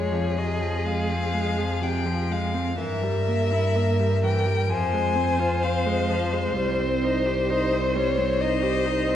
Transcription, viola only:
Already playing: G#3
0.12 F3
0.37 C3
0.61 F3
0.86 G#3
1.11 C4
1.34 G#3
1.58 F3
1.81 C3
2.06 F3
2.31 G#3
2.54 C4
2.78 E3
3.03 G3
3.27 A#3
3.52 E4
3.76 A#3
4.00 G3
4.23 E3
4.46 G3
4.69 F3
4.93 G#3
5.15 C4
5.39 F4
5.64 C4
5.86 G#3
6.10 F3
6.33 G#3
6.56 G3
6.79 C4
7.03 D#4
7.26 G4
7.50 D#4
7.72 C4
7.95 G3
8.18 C4
8.41 D#4
8.63 G4
8.85 D#4
9.08 C4

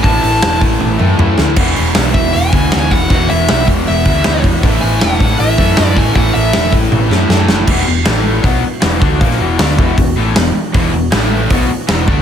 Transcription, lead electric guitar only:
0.03 A5
0.23 A5
2.14 E5
2.33 G#5
2.91 F#5
3.30 E5
3.88 E5
4.81 G#5
5.00 F#5
5.40 E5
5.86 D5
5.98 G#5
6.15 F#5
6.34 E5

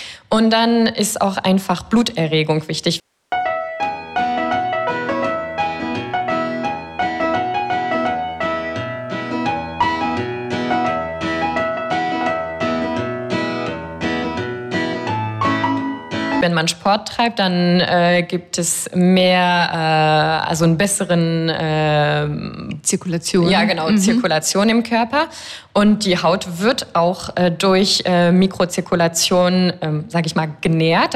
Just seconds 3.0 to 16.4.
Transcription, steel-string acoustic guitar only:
3.82 E2
4.17 E3 G#3 B3 E4
4.37 B3 E4
4.52 B2
4.88 E3 G#3 B3 E4
5.09 B3 E4
5.24 E2
5.59 E3 G#3 B3 E4
5.80 B3 E4
5.95 B2
6.29 E3 G#3 B3 E4
6.65 E2
7.00 E3 G#3 B3 E4
7.20 B3 E4
7.35 B2
7.70 E3 G#3 B3 E4
7.91 B3 E4
8.06 E2
8.41 E3 G#3 B3 E4
8.76 B2
9.10 E3 G#3 B3 E4
9.31 B3 E4
9.46 E2
9.80 E3 G#3 B3 E4
10.01 B3 E4
10.17 B2
10.50 E3 G#3 B3 E4
10.71 B3 E4
10.86 E2
11.21 E3 G#3 B3 E4
11.42 B3 E4
11.57 B2
11.90 E3 G#3 B3 E4
12.12 B3 E4
12.26 E2
12.60 E3 G#3 B3 E4
12.82 B3 E4
12.96 B2
13.30 E3 G#3 B3 E4
13.66 E2
14.01 E3 G#3 B3 E4
14.22 B3 E4
14.37 B2
14.71 E3 G#3 B3 E4
14.93 B3 E4
15.07 A2
15.42 E3 A3 C#4 E4
15.63 C#4 E4
15.77 E2
16.11 E3 A3 C#4 E4
16.32 C#4 E4

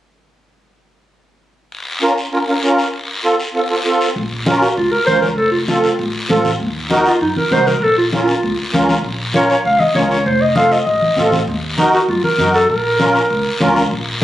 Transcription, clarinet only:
4.61 F#4
4.77 F4
4.91 A#4
5.07 C5
5.22 A#4
5.37 A4
5.52 F4
5.68 F4
7.06 F4
7.22 D#4
7.37 A#4
7.52 C5
7.67 A#4
7.83 A4
7.98 F4
8.13 F4
9.35 C#5
9.50 C#5
9.65 F5
9.80 D#5
9.95 C#5
10.10 C#5
10.26 C5
10.41 D#5
10.57 F5
10.72 D#5
10.86 D#5
11.94 F#4
12.09 F4
12.24 A#4
12.54 A4
12.69 A#4

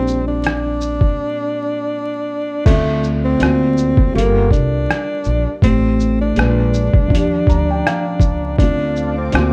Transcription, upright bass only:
Already playing: A#1
2.66 D2
3.41 D2
3.98 D2
4.15 G1
4.51 C2
5.26 A#1
5.63 A1
6.37 A#1
6.94 B1
7.11 D#2
7.48 D2
8.20 C#2
8.59 D2
9.34 D2

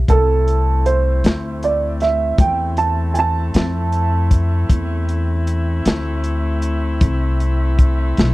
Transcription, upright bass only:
0.09 C2
1.24 D2
2.38 E2
3.55 F2
4.70 E2
5.86 D2
7.02 C2
8.18 B1

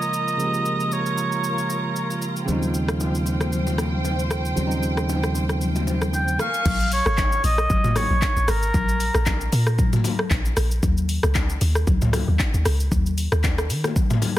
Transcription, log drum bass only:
6.66 A#1
7.06 G#1
7.44 A#1
7.70 G#1
8.10 A#1
8.36 A#1
8.48 G#1
8.74 A#1
9.15 A#1
9.53 A#2
10.31 A#1
10.57 A#1
10.83 D#2
11.24 C#2
11.61 D#2
11.87 C#2
12.28 D#2
12.54 D#2
12.66 C#2
12.92 D#2
13.32 D#2
13.70 D#3

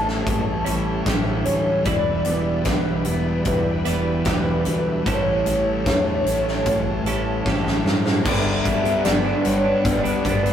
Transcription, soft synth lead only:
Already playing: A5
1.45 C#5
1.85 D5
2.65 B4
3.47 B4
5.09 C#5
8.28 E5
9.04 D5
9.47 C#5
9.85 D5

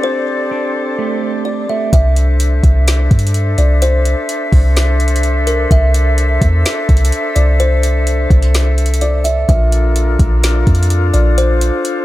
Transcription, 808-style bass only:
1.93 C2
2.64 C2
3.11 G2
3.58 C2
4.52 C2
5.71 C2
6.42 E2
6.89 C2
7.36 C2
8.30 C2
9.49 A#1
10.19 A#1
10.67 F2
11.14 A#1

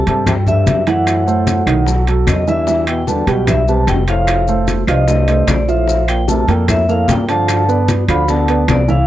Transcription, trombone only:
0.07 C3
0.27 C3
0.48 G2
0.87 A2
2.27 F#2
2.48 G2
2.88 B2
3.08 D3
3.28 B2
3.48 G2
3.68 C3
3.88 B2
4.08 A2
4.88 G2
5.07 G2
5.48 F2
5.67 A2
6.08 A#2
6.28 C3
6.48 A#2
6.68 A2
6.89 A2
7.09 A#2
7.28 D3
8.08 D3
8.28 D3
8.68 F2
8.88 A2

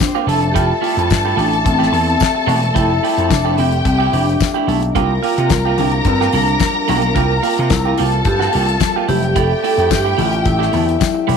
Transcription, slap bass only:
0.27 F1
0.97 F2
1.11 G2
1.37 A1
1.66 A1
1.92 E2
2.47 E1
2.76 F1
3.18 F2
3.31 F1
3.58 F1
3.85 C2
4.13 F1
4.67 B1
4.96 C2
5.38 C3
5.50 C2
5.78 C2
6.05 G2
6.33 C2
6.89 B1
7.16 C2
7.59 C3
7.70 C2
8.00 C2
8.25 G2
8.55 C2
9.08 F1
9.78 F2
9.91 G2
10.18 A1
10.45 A1
10.73 E2
11.29 E1

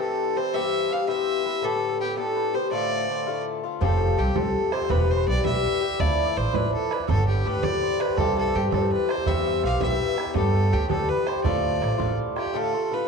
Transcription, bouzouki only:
0.00 G2 E3 C4 G4
0.36 E3 C4 G4
0.54 G2 E3 B3 G4
0.90 G2 E3 B3 G4
1.07 G2 E3 B3 G4
1.44 E3 B3 G4
1.62 A2 D3 B3 G4
1.99 A2 D3 B3 G4
2.17 A2 D3 B3 G4
2.53 D3 B3 G4
2.71 A2 D3 A3 F4
3.09 A2 D3 A3 F4
3.27 A2 D3 A3 F4
3.64 D3 A3 F4
3.81 A2 F3 C4 G4
4.17 A2 F3 C4 G4
4.36 A2 F3 C4 G4
4.72 F3 C4 G4
4.89 G2 E3 B3 G4
5.26 G2 E3 B3 G4
5.44 G2 E3 B3 G4
5.81 E3 B3 G4
5.99 A2 F3 D4 E4
6.36 A2 F3 D4 E4
6.54 A2 F3 D4 E4
6.90 F3 D4 E4
7.08 A2 D3 B3 G4
7.44 A2 D3 B3 G4
7.63 A2 D3 B3 G4
8.00 D3 B3 G4
8.18 G2 E3 C4 G4
8.54 G2 E3 C4 G4
8.72 G2 E3 C4 G4
9.07 E3 C4 G4
9.26 G2 E3 B3 G4
9.63 G2 E3 B3 G4
9.81 G2 E3 B3 G4
10.17 E3 B3 G4
10.34 A2 D3 B3 G4
10.72 A2 D3 B3 G4
10.89 A2 D3 B3 G4
11.27 D3 B3 G4
11.44 A2 D3 A3 F4
11.81 A2 D3 A3 F4
11.98 A2 D3 A3 F4
12.36 D3 A3 F4
12.54 A2 D3 A3 F4
12.74 D3 A3 F4
12.91 A2 D3 A3 F4

